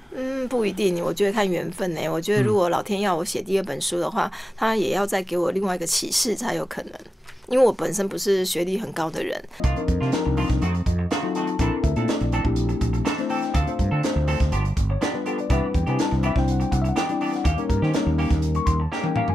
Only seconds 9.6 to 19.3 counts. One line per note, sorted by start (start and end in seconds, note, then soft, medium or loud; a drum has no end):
9.60 9.73 C2 medium
9.60 9.79 D#3 medium
9.60 9.79 A#3 medium
9.60 9.79 D4 medium
9.60 9.99 D#5 medium
9.60 kick loud
9.60 closed hi-hat medium
9.64 9.79 F4 medium
9.76 10.08 F3 medium
9.76 10.08 C4 medium
9.76 10.09 D4 medium
9.76 10.09 D#4 medium
9.76 10.09 A#4 medium
9.76 closed hi-hat soft
9.88 9.98 F2 medium
9.88 muted clean electric guitar stroke soft
9.88 kick medium
9.88 closed hi-hat medium
10.01 10.10 C3 medium
10.01 10.11 A#3 soft
10.01 10.12 D4 soft
10.01 10.12 F4 soft
10.01 snare soft
10.12 10.61 F3 medium
10.12 10.62 C4 medium
10.12 10.62 D4 medium
10.12 10.62 D#4 medium
10.12 10.62 A#4 loud
10.12 muted clean electric guitar stroke soft
10.12 snare loud
10.12 closed hi-hat medium
10.26 10.44 C2 medium
10.26 muted clean electric guitar stroke soft
10.37 10.50 D#3 medium
10.37 10.50 A#3 medium
10.37 10.49 D4 medium
10.37 10.49 F4 medium
10.37 open hi-hat medium
10.49 10.59 C2 medium
10.49 muted clean electric guitar stroke soft
10.49 kick medium
10.49 snare soft
10.49 closed hi-hat soft
10.61 10.81 F2 medium
10.61 10.74 D#3 medium
10.61 10.74 A3 medium
10.61 10.73 C4 medium
10.61 10.73 F#4 medium
10.61 closed hi-hat medium
10.74 muted clean electric guitar stroke medium
10.74 closed hi-hat soft
10.86 11.05 F2 medium
10.86 11.09 D#5 medium
10.86 muted clean electric guitar stroke soft
10.86 kick medium
10.86 closed hi-hat medium
10.99 muted clean electric guitar stroke soft
11.11 11.26 D#3 medium
11.11 11.26 A3 medium
11.11 11.26 C4 medium
11.11 11.26 F#4 medium
11.11 11.34 F5 medium
11.11 snare medium
11.11 closed hi-hat medium
11.22 11.55 F#3 medium
11.22 11.55 C4 medium
11.22 11.55 D#4 medium
11.22 11.55 F4 medium
11.22 11.56 A4 medium
11.35 11.48 D#3 medium
11.35 11.48 A3 medium
11.35 11.48 C4 medium
11.35 11.48 F#4 medium
11.35 11.58 A5 medium
11.35 closed hi-hat medium
11.47 muted clean electric guitar stroke soft
11.47 closed hi-hat soft
11.59 11.69 A#1 medium
11.59 11.75 E3 medium
11.59 11.92 C4 medium
11.59 11.75 C4 medium
11.59 11.92 D4 medium
11.59 11.75 D4 medium
11.59 11.92 E4 medium
11.59 11.92 A4 medium
11.59 11.75 A4 medium
11.59 11.93 A#4 medium
11.59 kick medium
11.59 closed hi-hat medium
11.83 11.93 D2 medium
11.83 12.07 E5 medium
11.83 muted clean electric guitar stroke soft
11.83 kick medium
11.83 closed hi-hat medium
11.96 12.05 A#2 medium
11.96 12.39 A3 medium
11.96 12.39 C4 medium
11.96 12.08 C4 soft
11.96 12.08 D4 soft
11.96 12.40 D4 medium
11.96 12.40 E4 medium
11.96 12.08 A4 medium
11.96 12.40 A4 medium
11.96 closed hi-hat soft
12.08 12.54 D5 medium
12.08 muted clean electric guitar stroke soft
12.08 snare loud
12.08 closed hi-hat medium
12.20 12.39 A#1 medium
12.20 muted clean electric guitar stroke soft
12.20 closed hi-hat soft
12.32 12.45 E3 medium
12.32 12.45 C4 medium
12.32 12.44 D4 medium
12.32 12.44 A4 medium
12.32 closed hi-hat medium
12.44 12.73 A#1 medium
12.44 13.09 A3 medium
12.44 13.09 C4 medium
12.44 13.09 D4 medium
12.44 13.10 E4 medium
12.44 13.10 G4 medium
12.44 muted clean electric guitar stroke soft
12.44 kick medium
12.56 closed hi-hat medium
12.69 muted clean electric guitar stroke soft
12.69 closed hi-hat soft
12.81 13.00 A#1 medium
12.81 muted clean electric guitar stroke soft
12.81 kick medium
12.81 closed hi-hat medium
12.93 muted clean electric guitar stroke soft
12.93 closed hi-hat soft
13.05 13.20 E3 medium
13.05 13.20 C4 medium
13.05 13.21 D4 medium
13.05 13.21 A4 medium
13.05 snare medium
13.05 closed hi-hat medium
13.18 13.55 A3 medium
13.18 13.55 C4 medium
13.18 13.55 D4 medium
13.18 13.55 E4 medium
13.18 13.56 C5 medium
13.18 snare soft
13.18 closed hi-hat soft
13.29 13.42 E3 medium
13.29 13.41 C4 medium
13.29 13.41 D4 medium
13.29 13.41 A4 medium
13.29 13.54 G5 loud
13.29 open hi-hat medium
13.42 muted clean electric guitar stroke soft
13.42 snare soft
13.42 closed hi-hat soft
13.54 13.64 D2 medium
13.54 13.69 F3 medium
13.54 13.69 C4 medium
13.54 13.69 D4 medium
13.54 13.69 A4 medium
13.54 14.01 F5 medium
13.54 kick loud
13.54 closed hi-hat medium
13.66 13.99 A3 medium
13.66 13.99 C4 medium
13.66 13.99 D4 medium
13.66 13.99 F4 medium
13.66 14.00 C5 medium
13.66 closed hi-hat soft
13.79 13.89 G2 medium
13.79 muted clean electric guitar stroke soft
13.79 kick medium
13.79 closed hi-hat medium
13.91 14.01 D3 medium
13.91 14.02 C4 soft
13.91 14.03 D4 soft
13.91 14.03 A4 medium
14.03 14.52 A3 medium
14.03 14.53 C4 medium
14.03 14.53 D4 medium
14.03 14.53 F4 medium
14.03 14.53 C5 medium
14.03 muted clean electric guitar stroke soft
14.03 snare loud
14.03 closed hi-hat medium
14.16 14.34 D2 medium
14.16 muted clean electric guitar stroke soft
14.28 14.40 F3 medium
14.28 14.39 C4 medium
14.28 14.39 D4 medium
14.28 14.39 A4 loud
14.28 open hi-hat medium
14.40 14.49 D2 medium
14.40 muted clean electric guitar stroke soft
14.40 kick medium
14.40 snare soft
14.40 closed hi-hat soft
14.52 14.71 G1 loud
14.52 14.65 F3 medium
14.52 14.64 B3 medium
14.52 14.64 D4 medium
14.52 14.63 G4 medium
14.52 closed hi-hat medium
14.65 muted clean electric guitar stroke medium
14.65 closed hi-hat soft
14.76 14.95 G1 medium
14.76 muted clean electric guitar stroke soft
14.76 kick medium
14.76 closed hi-hat medium
14.90 15.02 C#5 medium
14.90 muted clean electric guitar stroke soft
15.01 15.16 F3 medium
15.01 15.16 B3 medium
15.01 15.16 D4 medium
15.01 15.16 G4 medium
15.01 15.14 D5 medium
15.01 snare loud
15.01 closed hi-hat medium
15.13 15.45 G3 medium
15.13 15.45 B3 medium
15.13 15.46 D4 medium
15.13 15.46 F4 medium
15.13 15.46 B4 medium
15.25 15.38 F3 medium
15.25 15.37 B3 medium
15.25 15.37 D4 medium
15.25 15.37 G4 medium
15.25 15.38 A4 medium
15.25 closed hi-hat medium
15.38 15.51 D5 medium
15.38 muted clean electric guitar stroke soft
15.38 closed hi-hat soft
15.49 15.59 C2 medium
15.49 15.65 E3 medium
15.49 15.82 G3 medium
15.49 15.65 B3 medium
15.49 15.82 C4 medium
15.49 15.82 D4 medium
15.49 15.65 D4 medium
15.49 15.82 E4 medium
15.49 15.65 G4 medium
15.49 15.83 B4 medium
15.49 15.63 E5 medium
15.49 kick loud
15.49 closed hi-hat medium
15.66 15.76 F#5 medium
15.74 15.84 E2 medium
15.74 15.87 G5 medium
15.74 muted clean electric guitar stroke soft
15.74 kick medium
15.74 closed hi-hat medium
15.86 15.96 C3 medium
15.86 16.30 G3 medium
15.86 15.98 B3 soft
15.86 16.30 C4 medium
15.86 15.98 D4 medium
15.86 16.30 D4 medium
15.86 16.30 E4 medium
15.86 15.99 G4 medium
15.86 16.30 B4 medium
15.86 16.00 G#5 medium
15.86 closed hi-hat soft
15.99 16.12 A5 medium
15.99 muted clean electric guitar stroke soft
15.99 snare medium
15.99 closed hi-hat medium
16.11 16.30 C2 medium
16.11 muted clean electric guitar stroke soft
16.11 snare soft
16.11 closed hi-hat soft
16.16 16.25 C5 medium
16.23 16.36 E3 medium
16.23 16.35 B3 medium
16.23 16.34 D4 medium
16.23 16.34 G4 medium
16.23 16.36 E5 medium
16.23 closed hi-hat medium
16.35 16.63 C2 medium
16.35 16.99 G3 medium
16.35 17.00 C4 medium
16.35 17.00 D4 medium
16.35 17.00 E4 medium
16.35 17.00 C5 medium
16.35 16.49 G5 loud
16.35 muted clean electric guitar stroke soft
16.35 kick medium
16.35 snare soft
16.48 16.61 F#5 medium
16.48 closed hi-hat medium
16.60 16.72 G5 medium
16.60 muted clean electric guitar stroke soft
16.60 closed hi-hat soft
16.71 16.91 C2 medium
16.71 16.80 F#5 loud
16.71 muted clean electric guitar stroke soft
16.71 kick medium
16.71 closed hi-hat medium
16.82 16.89 E5 loud
16.82 muted clean electric guitar stroke soft
16.82 closed hi-hat soft
16.89 16.96 F#5 medium
16.96 17.11 E3 medium
16.96 17.11 B3 medium
16.96 17.11 D4 medium
16.96 17.11 G4 medium
16.96 17.31 G5 loud
16.96 snare loud
16.96 closed hi-hat medium
17.09 17.45 G3 medium
17.09 17.46 C4 medium
17.09 17.46 D4 medium
17.09 17.46 E4 medium
17.09 17.46 D5 medium
17.09 closed hi-hat soft
17.21 17.33 E3 medium
17.21 17.32 B3 medium
17.21 17.32 D4 medium
17.21 17.31 G4 medium
17.21 open hi-hat medium
17.33 17.46 F#5 medium
17.33 muted clean electric guitar stroke soft
17.33 snare soft
17.33 closed hi-hat soft
17.44 17.55 D#2 medium
17.44 17.60 A#3 medium
17.44 17.60 C#4 medium
17.44 17.60 G4 medium
17.44 17.58 F5 medium
17.44 kick loud
17.44 closed hi-hat medium
17.57 17.89 G3 medium
17.57 17.89 A#3 medium
17.57 17.89 C#4 medium
17.57 17.90 D#4 medium
17.57 17.68 A#4 medium
17.57 17.70 C#5 medium
17.57 closed hi-hat soft
17.69 17.79 G2 medium
17.69 17.81 A#4 medium
17.69 muted clean electric guitar stroke soft
17.69 kick medium
17.69 closed hi-hat medium
17.82 17.91 D#3 medium
17.82 17.93 C#4 soft
17.82 17.94 G4 medium
17.82 snare soft
17.93 18.79 G3 medium
17.93 18.80 A#3 medium
17.93 18.80 C#4 medium
17.93 18.80 D#4 medium
17.93 18.81 A#4 medium
17.93 18.10 C#5 medium
17.93 muted clean electric guitar stroke soft
17.93 snare loud
17.93 closed hi-hat medium
18.06 18.25 D#2 medium
18.06 muted clean electric guitar stroke soft
18.18 18.31 A#3 medium
18.18 18.30 C#4 medium
18.18 18.29 G4 medium
18.18 open hi-hat medium
18.30 18.58 D#2 medium
18.30 muted clean electric guitar stroke medium
18.30 kick medium
18.30 snare soft
18.30 closed hi-hat soft
18.42 closed hi-hat medium
18.55 18.67 C#6 medium
18.55 muted clean electric guitar stroke soft
18.55 closed hi-hat soft
18.66 18.85 D#2 medium
18.66 18.78 C6 loud
18.66 muted clean electric guitar stroke soft
18.66 kick medium
18.66 closed hi-hat medium
18.80 18.92 A5 medium
18.80 muted clean electric guitar stroke soft
18.92 19.06 A#3 medium
18.92 19.06 C#4 medium
18.92 19.07 G4 medium
18.92 19.04 A#5 medium
18.92 snare medium
19.02 19.34 G3 medium
19.02 19.34 A#3 medium
19.02 19.34 C#4 medium
19.02 19.34 D#4 medium
19.02 19.34 A#4 medium
19.02 19.16 G5 medium
19.02 high tom medium
19.15 19.28 A#3 medium
19.15 19.28 C#4 medium
19.15 19.28 G4 medium
19.15 19.28 F5 loud
19.15 mid tom medium
19.28 19.34 G#5 medium
19.28 muted clean electric guitar stroke soft
19.28 floor tom medium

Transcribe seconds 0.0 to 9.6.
嗯，不一定，我觉得看缘分呢。我觉得如果老天要我写第二本书的话，他也要再给我另外一个启示才有可能。因为我本身不是学历很高的人，